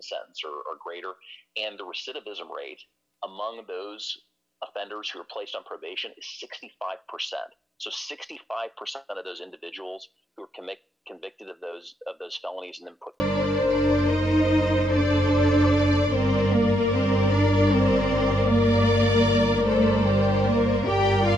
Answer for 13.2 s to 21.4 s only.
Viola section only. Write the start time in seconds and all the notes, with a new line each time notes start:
Already playing: A#4 D5
13.69 C5
14.92 A4
16.13 A#4 D5
20.86 A#4 D5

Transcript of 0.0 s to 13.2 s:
sentence or, or greater, and the recidivism rate among those offenders who are placed on probation is 65%. So 65% of those individuals who are commit, convicted of those of those felonies and then put